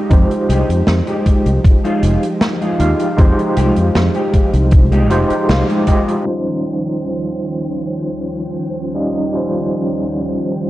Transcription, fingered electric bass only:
0.11 0.23 F2 loud
0.49 0.62 C2 medium
0.69 0.81 F2 medium
0.87 1.00 F2 medium
1.46 1.58 C2 medium
2.03 2.15 F1 medium
2.80 2.92 D#2 medium
3.18 3.31 F2 medium
3.57 3.69 C2 medium
3.77 3.88 F2 medium
3.95 4.08 F2 medium
4.54 5.10 C2 medium
5.10 5.23 F1 medium
5.30 muted fingered electric bass stroke soft
5.49 5.62 C2 medium

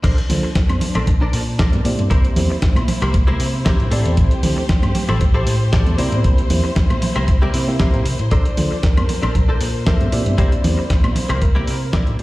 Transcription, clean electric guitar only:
0.03 0.18 D4 loud
0.03 0.18 A4 medium
0.03 0.18 A#4 loud
0.03 0.18 C5 loud
0.30 muted clean electric guitar stroke soft
0.43 muted clean electric guitar stroke medium
0.55 muted clean electric guitar stroke soft
0.69 muted clean electric guitar stroke soft
0.95 1.07 D4 medium
0.95 1.07 A4 medium
0.95 1.08 A#4 medium
0.95 1.08 C5 medium
1.21 1.40 D4 loud
1.21 1.40 A4 loud
1.21 1.41 A#4 loud
1.21 1.41 D5 loud
1.59 1.85 D4 medium
1.59 1.85 A4 medium
1.59 1.85 A#4 medium
1.59 1.85 D5 medium
2.10 2.24 E4 loud
2.10 2.25 G4 loud
2.10 2.25 A#4 loud
2.10 2.25 C5 loud
2.36 muted clean electric guitar stroke soft
2.50 muted clean electric guitar stroke medium
2.62 muted clean electric guitar stroke soft
2.76 muted clean electric guitar stroke soft
3.02 3.14 E4 medium
3.02 3.14 G4 medium
3.02 3.14 A#4 medium
3.02 3.15 C5 loud
3.27 3.47 E4 loud
3.27 3.47 G4 loud
3.27 3.47 A#4 medium
3.27 3.47 C5 loud
3.65 3.89 E4 medium
3.65 3.90 G4 medium
3.65 3.91 A#4 medium
3.65 3.91 C5 medium
3.91 4.33 E4 loud
3.91 4.34 G4 medium
3.91 4.34 A4 medium
3.91 4.34 C5 loud
4.42 muted clean electric guitar stroke soft
4.57 muted clean electric guitar stroke medium
4.69 muted clean electric guitar stroke soft
4.83 muted clean electric guitar stroke soft
5.09 5.21 E4 medium
5.09 5.21 G4 medium
5.09 5.21 A4 medium
5.09 5.21 C5 loud
5.34 5.54 E4 loud
5.34 5.54 G4 loud
5.34 5.54 A4 loud
5.34 5.54 C5 loud
5.72 5.97 E4 medium
5.72 5.97 G4 medium
5.72 5.98 A4 medium
5.72 5.99 D5 loud
5.98 6.40 E4 loud
5.98 6.41 G4 medium
5.98 6.41 A#4 medium
5.98 6.41 C5 loud
6.50 muted clean electric guitar stroke soft
6.64 muted clean electric guitar stroke medium
6.76 muted clean electric guitar stroke soft
6.90 muted clean electric guitar stroke soft
7.16 7.28 E4 medium
7.16 7.28 G4 medium
7.16 7.28 A#4 medium
7.16 7.28 C5 loud
7.42 7.61 E4 loud
7.42 7.61 G4 loud
7.42 7.61 A#4 loud
7.42 7.61 D5 loud
7.79 8.05 E4 medium
7.79 8.06 G4 medium
7.79 8.06 A#4 medium
7.79 8.06 C5 medium
8.31 8.45 D4 loud
8.31 8.46 A4 loud
8.31 8.46 A#4 medium
8.31 8.46 C5 loud
8.57 muted clean electric guitar stroke soft
8.71 muted clean electric guitar stroke medium
8.83 muted clean electric guitar stroke soft
8.97 muted clean electric guitar stroke soft
9.22 9.35 D4 medium
9.22 9.35 A4 medium
9.22 9.35 A#4 medium
9.22 9.35 C5 medium
9.48 9.68 D4 loud
9.48 9.68 A4 loud
9.48 9.68 A#4 medium
9.48 9.68 C5 loud
9.86 10.12 D4 medium
9.86 10.13 A4 medium
9.86 10.13 A#4 medium
9.86 10.13 C5 loud
10.38 10.52 E4 loud
10.38 10.52 G4 loud
10.38 10.53 A#4 medium
10.38 10.53 C5 loud
10.63 muted clean electric guitar stroke soft
10.78 muted clean electric guitar stroke medium
10.90 muted clean electric guitar stroke soft
11.03 muted clean electric guitar stroke soft
11.29 11.41 E4 medium
11.29 11.42 G4 medium
11.29 11.42 A#4 medium
11.29 11.42 C5 loud
11.55 11.74 E4 loud
11.55 11.75 G4 loud
11.55 11.75 A#4 loud
11.55 11.75 D5 loud
11.93 12.18 E4 medium
11.93 12.18 G4 medium
11.93 12.19 A#4 medium
11.93 12.20 D5 medium
12.19 12.23 E4 medium
12.19 12.23 G4 loud
12.19 12.23 A4 medium

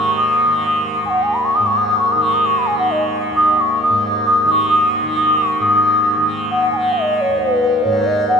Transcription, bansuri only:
0.00 0.16 C#6 medium
0.16 0.81 D#6 medium
1.05 1.11 G#5 medium
1.10 1.24 F#5 medium
1.23 1.36 G#5 medium
1.34 1.47 B5 medium
1.45 1.57 C#6 medium
1.55 1.68 D#6 loud
1.67 1.78 C#6 medium
1.77 1.87 D#6 medium
1.88 1.98 D#6 medium
1.99 2.14 C#6 medium
2.12 2.24 D#6 medium
2.23 2.35 C#6 medium
2.34 2.47 D#6 medium
2.46 2.60 C#6 medium
2.58 2.68 B5 medium
2.67 2.78 G#5 medium
2.79 2.93 F#5 medium
2.91 3.02 D#5 medium
3.36 3.62 D#6 loud
3.60 3.82 C#6 medium
3.83 4.03 D#6 medium
4.26 4.48 D#6 loud
4.48 4.69 C#6 medium
4.48 4.52 D#6 medium
4.69 4.91 D#6 medium
5.16 5.39 D#6 medium
5.37 5.60 C#6 medium
5.61 6.24 D#6 medium
6.51 6.71 F#5 medium
6.72 6.78 G#5 medium
6.77 6.95 F#5 medium
6.93 7.17 D#5 medium
7.17 7.22 D#5 medium
7.21 7.41 C#5 medium
7.39 7.85 B4 medium
7.83 8.08 C#5 medium
8.06 8.28 D#5 medium
8.28 8.40 F#5 loud

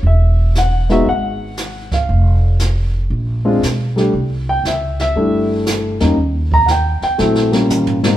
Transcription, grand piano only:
0.07 0.53 E5 medium
0.58 0.90 F#5 medium
0.89 1.05 G#3 medium
0.89 1.05 B3 medium
0.89 1.05 D#4 medium
0.89 1.05 F#4 medium
0.89 1.07 E5 medium
1.09 1.89 F#5 medium
1.94 2.57 F5 medium
3.45 3.60 G#3 medium
3.45 3.60 C4 medium
3.45 3.60 D4 medium
3.45 3.60 F4 medium
3.96 4.11 G3 medium
3.96 4.11 A3 soft
3.96 4.12 D4 medium
3.96 4.12 G4 medium
4.49 4.65 G5 medium
4.67 4.99 E5 medium
5.01 5.47 E5 medium
5.16 5.94 G3 medium
5.16 5.94 A3 medium
5.16 5.94 D4 soft
5.16 5.94 E4 medium
6.00 6.16 G3 medium
6.00 6.16 A#3 medium
6.00 6.16 C#4 soft
6.00 6.16 D#4 medium
6.54 6.69 A#5 medium
6.66 6.70 F#5 medium
6.71 7.02 G5 medium
7.03 7.50 G5 medium
7.18 7.49 F#3 medium
7.18 7.50 A3 medium
7.18 7.50 C4 medium
7.18 7.50 E4 medium
7.52 7.97 G3 medium
7.52 7.97 A#3 medium
7.52 7.97 C#4 soft
7.52 7.97 F4 medium
8.03 8.17 G#2 soft
8.03 8.17 G3 soft
8.03 8.17 A#3 soft
8.03 8.17 C4 soft
8.03 8.17 D#4 medium

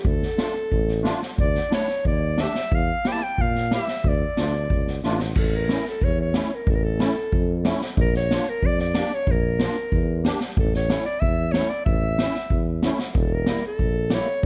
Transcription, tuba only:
0.05 0.25 D2 medium
0.72 1.12 A1 medium
1.38 1.58 D2 medium
2.05 2.45 D#2 medium
2.72 2.92 E2 medium
3.38 3.78 A#2 medium
4.04 4.24 D2 medium
4.37 4.67 D2 medium
4.70 5.00 C#2 medium
5.04 5.33 A1 medium
5.36 5.75 A1 medium
6.02 6.41 E2 medium
6.67 7.06 A1 medium
7.33 7.72 F2 medium
7.98 8.37 A#1 loud
8.62 9.01 F2 medium
9.28 9.66 A#1 medium
9.92 10.31 E2 medium
10.57 10.96 A1 medium
11.22 11.60 E2 medium
11.87 12.25 A1 medium
12.51 12.89 E2 medium
13.15 13.54 E1 medium
13.80 14.18 A#1 medium

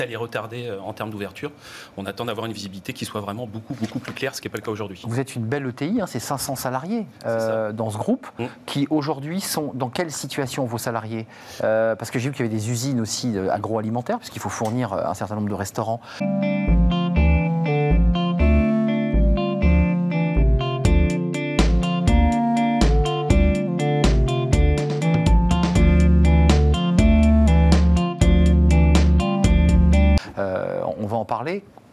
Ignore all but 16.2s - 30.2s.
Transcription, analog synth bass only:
16.68 16.87 A1 medium
17.17 17.36 D2 medium
17.90 18.10 A1 loud
18.40 18.59 D2 medium
19.13 19.33 A1 medium
19.63 19.82 D2 medium
20.36 20.55 A1 loud
20.85 21.04 D2 medium
21.58 21.78 A1 medium
22.07 22.27 D2 medium
22.81 23.01 A1 loud
23.30 23.50 D2 medium
24.04 24.23 A1 medium
24.53 24.72 D2 medium
25.27 25.46 A1 medium
25.76 26.73 D2 loud
26.99 27.95 D2 medium
28.21 29.18 D2 loud
29.44 30.18 D2 medium

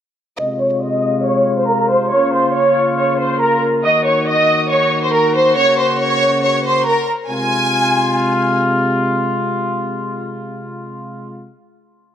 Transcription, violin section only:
0.39 0.58 D#5 loud
0.39 0.59 D#6 medium
0.61 0.80 C#5 medium
0.61 0.80 C#6 medium
0.82 1.23 D#5 medium
0.82 1.23 D#6 medium
1.25 1.56 C#5 medium
1.25 1.56 C#6 medium
1.58 1.67 C5 medium
1.58 1.68 C6 medium
1.68 1.88 A#4 medium
1.68 1.88 A#5 medium
1.90 2.09 C5 medium
1.90 2.10 C6 medium
2.11 2.31 C#5 loud
2.11 2.31 C#6 medium
2.33 2.52 C5 medium
2.33 2.53 C6 medium
2.55 2.95 C#5 medium
2.55 2.96 C#6 medium
2.98 3.17 C#5 medium
2.98 3.18 C#6 medium
3.19 3.39 C5 medium
3.19 3.39 C6 medium
3.41 3.60 A#4 medium
3.41 3.61 A#5 medium
3.84 4.04 D#5 medium
3.84 4.04 D#6 medium
4.06 4.25 C#5 medium
4.06 4.26 C#6 medium
4.27 4.68 D#5 medium
4.27 4.68 D#6 medium
4.70 5.01 C#5 medium
4.70 5.01 C#6 medium
5.03 5.12 C5 medium
5.03 5.13 C6 medium
5.13 5.33 A#4 medium
5.13 5.33 A#5 medium
5.35 5.55 C5 medium
5.35 5.55 C6 medium
5.57 5.76 C#5 loud
5.57 5.77 C#6 medium
5.79 5.98 C5 medium
5.79 5.98 C6 medium
6.00 6.41 C#5 medium
6.00 6.41 C#6 medium
6.43 6.63 C#5 medium
6.43 6.63 C#6 medium
6.65 6.84 C5 medium
6.65 6.85 C6 medium
6.86 7.06 A#4 medium
6.86 7.06 A#5 medium
7.29 8.55 G#5 medium

